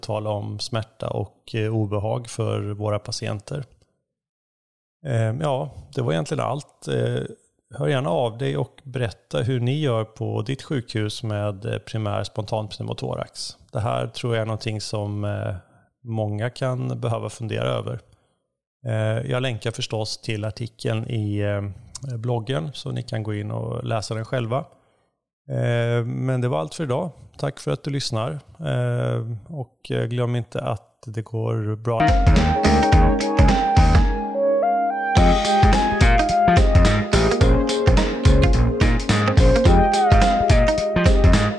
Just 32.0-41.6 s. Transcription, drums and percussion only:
32.08 kick loud
32.08 snare medium
32.08 closed hi-hat medium
32.27 kick medium
32.27 closed hi-hat medium
32.36 snare loud
32.36 closed hi-hat medium
32.65 open hi-hat medium
32.83 closed hi-hat soft
32.93 kick loud
32.93 closed hi-hat medium
33.21 closed hi-hat medium
33.39 kick loud
33.39 closed hi-hat medium
33.49 snare loud
33.49 closed hi-hat medium
33.77 kick medium
33.77 open hi-hat medium
33.95 kick medium
33.95 snare medium
33.95 closed hi-hat soft
35.17 kick loud
35.17 closed hi-hat medium
35.17 crash loud
35.17 tambourine medium
35.45 closed hi-hat medium
35.45 tambourine medium
35.63 kick loud
35.63 closed hi-hat medium
35.73 snare loud
35.73 closed hi-hat medium
35.73 tambourine medium
36.01 kick loud
36.01 closed hi-hat medium
36.01 tambourine medium
36.19 closed hi-hat soft
36.29 closed hi-hat medium
36.57 kick loud
36.57 snare medium
36.57 closed hi-hat medium
36.57 tambourine medium
36.75 kick medium
36.75 closed hi-hat medium
36.85 snare loud
36.85 closed hi-hat medium
36.85 tambourine loud
37.13 open hi-hat medium
37.13 tambourine medium
37.31 closed hi-hat medium
37.41 kick loud
37.41 closed hi-hat medium
37.41 tambourine medium
37.69 closed hi-hat medium
37.69 tambourine medium
37.87 kick loud
37.87 closed hi-hat medium
37.97 snare loud
37.97 closed hi-hat medium
37.97 tambourine medium
38.25 kick medium
38.25 closed hi-hat medium
38.25 tambourine medium
38.43 kick loud
38.43 closed hi-hat medium
38.53 closed hi-hat medium
38.81 kick loud
38.81 snare medium
38.81 closed hi-hat medium
38.81 tambourine medium
39.00 closed hi-hat medium
39.09 snare loud
39.09 closed hi-hat medium
39.09 tambourine loud
39.37 kick loud
39.37 open hi-hat medium
39.37 tambourine medium
39.56 closed hi-hat medium
39.65 kick loud
39.65 closed hi-hat medium
39.65 tambourine medium
39.94 closed hi-hat medium
39.94 tambourine medium
40.12 kick loud
40.12 closed hi-hat medium
40.22 snare loud
40.22 closed hi-hat medium
40.22 tambourine medium
40.50 kick medium
40.50 closed hi-hat medium
40.50 tambourine medium
40.68 closed hi-hat medium
40.78 closed hi-hat medium
41.06 kick loud
41.06 snare medium
41.06 closed hi-hat medium
41.06 tambourine medium
41.24 kick medium
41.24 closed hi-hat medium
41.33 snare loud
41.33 closed hi-hat medium
41.33 tambourine loud

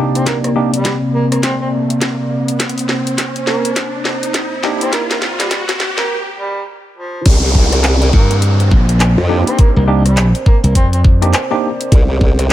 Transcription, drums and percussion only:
0.15 closed hi-hat medium
0.26 kick medium
0.26 snare medium
0.26 closed hi-hat medium
0.44 cross-stick medium
0.44 closed hi-hat soft
0.74 closed hi-hat medium
0.85 kick loud
0.85 snare medium
0.85 closed hi-hat medium
1.32 cross-stick medium
1.32 closed hi-hat medium
1.43 kick medium
1.43 snare medium
1.43 closed hi-hat medium
1.90 closed hi-hat medium
2.01 kick loud
2.01 snare medium
2.01 closed hi-hat medium
2.48 closed hi-hat medium
2.60 kick medium
2.60 snare medium
2.60 closed hi-hat medium
2.69 closed hi-hat medium
2.78 closed hi-hat soft
2.79 closed hi-hat soft
2.89 snare medium
3.07 closed hi-hat medium
3.18 kick medium
3.18 snare medium
3.18 closed hi-hat medium
3.36 closed hi-hat soft
3.47 snare medium
3.65 closed hi-hat medium
3.76 kick loud
3.76 snare medium
3.76 closed hi-hat medium
4.05 snare medium
4.23 closed hi-hat medium
4.34 kick loud
4.34 snare medium
4.34 closed hi-hat medium
4.63 snare medium
4.81 closed hi-hat medium
4.93 kick medium
4.93 snare medium
4.93 closed hi-hat medium
5.11 snare medium
5.11 closed hi-hat soft
5.22 snare medium
5.40 snare medium
5.40 closed hi-hat medium
5.51 kick loud
5.51 snare medium
5.51 closed hi-hat medium
5.69 snare medium
5.69 closed hi-hat soft
5.80 snare loud
5.98 snare medium
7.26 kick loud
7.26 closed hi-hat medium
7.26 crash loud
7.55 kick medium
7.72 cross-stick soft
7.72 closed hi-hat medium
7.84 clap loud
7.84 closed hi-hat medium
8.02 closed hi-hat soft
8.13 kick loud
8.31 closed hi-hat medium
8.42 closed hi-hat medium
8.60 cross-stick soft
8.60 closed hi-hat soft
8.68 kick loud
8.68 cross-stick soft
8.77 cross-stick soft
8.89 closed hi-hat medium
9.00 clap loud
9.00 closed hi-hat medium
9.18 cross-stick soft
9.47 closed hi-hat medium
9.59 kick loud
9.59 closed hi-hat medium
10.06 cross-stick soft
10.06 closed hi-hat medium
10.17 clap loud
10.17 closed hi-hat medium
10.35 closed hi-hat soft
10.46 kick loud
10.64 closed hi-hat medium
10.75 kick medium
10.75 closed hi-hat medium
10.93 closed hi-hat soft
11.04 kick loud
11.22 cross-stick medium
11.22 closed hi-hat medium
11.33 clap loud
11.33 closed hi-hat medium
11.51 cross-stick soft
11.81 closed hi-hat medium
11.92 kick loud
11.92 closed hi-hat medium
12.21 kick medium
12.39 cross-stick soft
12.39 closed hi-hat medium

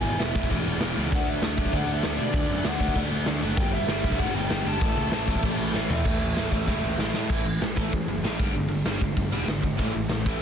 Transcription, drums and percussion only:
0.05 crash medium
0.20 snare loud
0.20 crash medium
0.36 kick medium
0.36 crash medium
0.43 kick medium
0.51 kick medium
0.51 crash medium
0.68 crash medium
0.81 snare loud
0.81 crash medium
0.98 crash medium
1.12 kick loud
1.12 crash medium
1.28 crash medium
1.43 snare loud
1.43 crash medium
1.58 kick medium
1.58 crash medium
1.65 kick medium
1.73 kick medium
1.73 crash medium
1.88 crash medium
2.03 snare loud
2.03 crash medium
2.18 crash medium
2.33 kick loud
2.33 crash medium
2.49 crash medium
2.65 snare loud
2.65 crash medium
2.80 kick medium
2.80 crash medium
2.88 kick medium
2.96 kick medium
2.96 crash medium
3.12 crash medium
3.26 snare loud
3.26 crash medium
3.42 crash medium
3.57 kick loud
3.57 crash medium
3.73 crash medium
3.88 snare loud
3.88 crash medium
4.04 kick medium
4.04 crash medium
4.12 kick medium
4.19 kick medium
4.19 crash medium
4.34 crash medium
4.50 snare loud
4.50 crash medium
4.66 crash medium
4.81 kick loud
4.81 crash medium
4.97 crash medium
5.12 snare loud
5.12 crash medium
5.27 kick medium
5.27 crash medium
5.35 kick medium
5.42 kick loud
5.42 crash medium
5.58 crash medium
5.74 snare medium
5.90 floor tom medium
6.05 kick medium
6.05 crash loud
6.37 snare loud
6.37 open hi-hat medium
6.52 kick medium
6.67 kick medium
6.67 snare medium
6.99 snare medium
7.14 snare medium
7.29 kick loud
7.29 crash loud
7.46 open hi-hat medium
7.62 snare loud
7.62 open hi-hat medium
7.77 kick medium
7.77 open hi-hat medium
7.93 kick medium
7.93 open hi-hat medium
8.10 open hi-hat medium
8.25 snare loud
8.25 open hi-hat medium
8.39 kick loud
8.39 open hi-hat medium
8.55 open hi-hat medium
8.71 open hi-hat medium
8.86 snare loud
8.86 open hi-hat medium
9.01 kick medium
9.01 open hi-hat medium
9.17 kick medium
9.17 open hi-hat medium
9.33 open hi-hat medium
9.48 snare loud
9.48 open hi-hat medium
9.63 kick medium
9.63 open hi-hat medium
9.79 kick medium
9.79 open hi-hat medium
9.94 open hi-hat medium
10.09 snare loud
10.09 open hi-hat medium
10.26 kick medium
10.26 open hi-hat medium

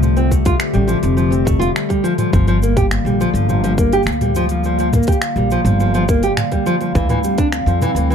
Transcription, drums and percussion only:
0.02 mid tom medium
0.02 cabasa soft
0.17 open hi-hat soft
0.17 cabasa soft
0.32 kick medium
0.32 cabasa medium
0.45 kick loud
0.45 open hi-hat medium
0.45 cabasa soft
0.60 finger snap loud
0.60 cabasa soft
0.74 mid tom medium
0.74 open hi-hat soft
0.74 cabasa soft
0.88 cabasa medium
1.03 open hi-hat medium
1.03 cabasa soft
1.17 cabasa soft
1.32 open hi-hat soft
1.32 cabasa soft
1.47 kick loud
1.47 mid tom medium
1.47 cabasa medium
1.62 open hi-hat medium
1.62 cabasa soft
1.76 finger snap loud
1.76 cabasa soft
1.90 kick medium
1.90 open hi-hat soft
2.05 cabasa medium
2.18 mid tom medium
2.18 open hi-hat medium
2.18 cabasa soft
2.33 kick loud
2.33 cabasa soft
2.48 open hi-hat soft
2.48 cabasa soft
2.63 cabasa medium
2.77 kick loud
2.77 mid tom medium
2.77 open hi-hat medium
2.77 cabasa soft
2.91 finger snap loud
2.91 cabasa soft
3.06 open hi-hat soft
3.06 cabasa soft
3.21 cabasa medium
3.35 open hi-hat medium
3.35 cabasa soft
3.49 mid tom medium
3.49 cabasa soft
3.64 open hi-hat soft
3.64 cabasa soft
3.78 kick loud
3.78 cabasa medium
3.93 open hi-hat medium
3.93 cabasa soft
4.03 finger snap loud
4.03 cabasa soft
4.07 cabasa soft
4.12 cabasa soft
4.21 mid tom medium
4.21 open hi-hat soft
4.26 mid tom medium
4.30 mid tom soft
4.35 mid tom soft
4.35 cabasa medium
4.40 mid tom soft
4.44 mid tom soft
4.49 open hi-hat medium
4.49 cabasa soft
4.64 cabasa soft
4.79 open hi-hat soft
4.79 cabasa soft
4.93 kick medium
4.93 mid tom medium
4.93 cabasa medium
5.03 cabasa medium
5.07 kick loud
5.07 open hi-hat medium
5.07 cabasa soft
5.12 cabasa soft
5.22 finger snap loud
5.22 cabasa soft
5.36 open hi-hat soft
5.36 cabasa soft
5.51 cabasa medium
5.65 mid tom medium
5.65 open hi-hat medium
5.65 cabasa soft
5.80 cabasa soft
5.94 open hi-hat soft
5.94 cabasa soft
6.08 kick loud
6.08 cabasa medium
6.23 open hi-hat medium
6.23 cabasa soft
6.37 finger snap loud
6.37 mid tom medium
6.37 cabasa soft
6.52 kick medium
6.52 open hi-hat soft
6.66 cabasa medium
6.81 open hi-hat medium
6.81 cabasa soft
6.95 kick loud
6.95 cabasa soft
7.09 mid tom medium
7.09 open hi-hat soft
7.24 cabasa medium
7.38 kick loud
7.38 open hi-hat medium
7.38 cabasa soft
7.52 finger snap loud
7.52 cabasa soft
7.67 open hi-hat soft
7.67 cabasa soft
7.81 mid tom medium
7.81 cabasa medium
7.96 open hi-hat medium
7.96 cabasa soft
8.11 cabasa soft

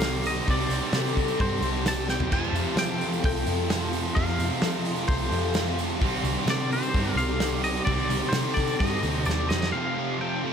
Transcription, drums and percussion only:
0.00 snare loud
0.00 open hi-hat medium
0.00 tambourine medium
0.24 open hi-hat medium
0.24 tambourine medium
0.35 tambourine soft
0.45 kick loud
0.45 open hi-hat medium
0.45 tambourine soft
0.70 open hi-hat medium
0.70 tambourine medium
0.82 tambourine soft
0.93 snare loud
0.93 open hi-hat medium
0.93 tambourine medium
1.17 kick medium
1.17 open hi-hat medium
1.28 tambourine medium
1.40 kick loud
1.40 open hi-hat medium
1.62 open hi-hat medium
1.62 tambourine medium
1.76 tambourine soft
1.86 snare loud
1.86 open hi-hat medium
1.86 tambourine loud
2.08 snare medium
2.08 tambourine medium
2.20 floor tom loud
2.20 tambourine soft
2.32 kick loud
2.32 crash medium
2.32 tambourine soft
2.44 tambourine soft
2.55 open hi-hat medium
2.55 tambourine medium
2.77 snare loud
2.77 open hi-hat medium
2.77 tambourine medium
3.01 open hi-hat medium
3.01 tambourine soft
3.13 tambourine medium
3.24 kick loud
3.24 open hi-hat medium
3.24 tambourine soft
3.46 open hi-hat medium
3.46 tambourine medium
3.70 snare loud
3.70 open hi-hat medium
3.70 tambourine medium
3.81 tambourine soft
3.93 open hi-hat medium
3.93 tambourine medium
4.05 tambourine soft
4.16 kick loud
4.16 open hi-hat medium
4.16 tambourine soft
4.30 tambourine soft
4.39 open hi-hat medium
4.39 tambourine medium
4.62 snare loud
4.62 open hi-hat medium
4.62 tambourine medium
4.85 open hi-hat medium
4.85 tambourine soft
4.96 tambourine medium
5.07 kick loud
5.07 open hi-hat medium
5.07 tambourine soft
5.32 open hi-hat medium
5.54 snare loud
5.54 open hi-hat medium
5.54 tambourine loud
5.66 tambourine soft
5.79 open hi-hat medium
5.79 tambourine medium
5.89 tambourine soft
6.01 kick loud
6.01 open hi-hat medium
6.01 tambourine soft
6.15 tambourine soft
6.25 open hi-hat medium
6.25 tambourine medium
6.47 snare loud
6.47 open hi-hat medium
6.47 tambourine loud
6.72 open hi-hat medium
6.72 tambourine soft
6.83 tambourine medium
6.94 kick loud
6.94 open hi-hat medium
6.94 tambourine soft
7.18 open hi-hat medium
7.18 tambourine medium
7.40 snare loud
7.40 open hi-hat medium
7.40 tambourine loud
7.64 open hi-hat medium
7.64 tambourine medium
7.77 tambourine soft
7.87 kick loud
7.87 open hi-hat medium
8.00 tambourine soft
8.10 open hi-hat medium
8.10 tambourine medium
8.23 tambourine soft
8.32 snare loud
8.32 open hi-hat medium
8.32 tambourine medium
8.57 kick medium
8.57 open hi-hat medium
8.57 tambourine soft
8.67 tambourine medium
8.80 kick loud
8.80 open hi-hat medium
8.91 tambourine soft
9.03 open hi-hat medium
9.03 tambourine medium
9.15 tambourine soft
9.25 snare medium
9.25 tambourine loud
9.50 snare medium
9.50 tambourine medium
9.63 snare medium

